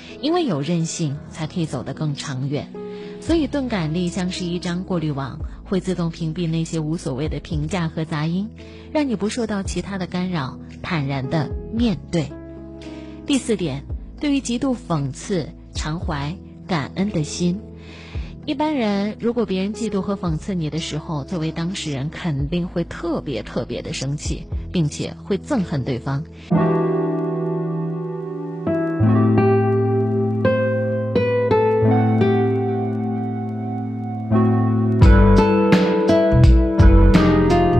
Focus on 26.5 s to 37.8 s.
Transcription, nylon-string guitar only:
X:1
M:4/4
L:1/8
Q:"Swing 16ths" 1/4=85
K:Ador
V:1 name="Nylon-string guitar"
E4 z2 E2 | G3 c2 B A2 | G6 z2 | z A2 E3 _E =F |]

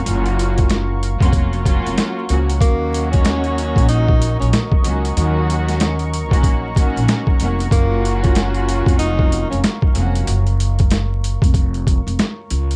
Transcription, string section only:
X:1
M:4/4
L:1/16
Q:"Swing 16ths" 1/4=94
K:Gb
V:1 name="String section"
[G,B,DFG]6 z [G,B,DFG]3 [G,B,DFG]4 [F,G,B,DG]2 | [E,G,B,DG]12- [E,G,B,DG] z [E,G,B,DG]2 | [E,G,B,DG]6 z [E,G,B,DG]3 [E,G,B,DG]4 [E,G,B,DG]2 | [G,B,DFG]12- [G,B,DFG] z [F,G,B,DG]2 |
z16 |]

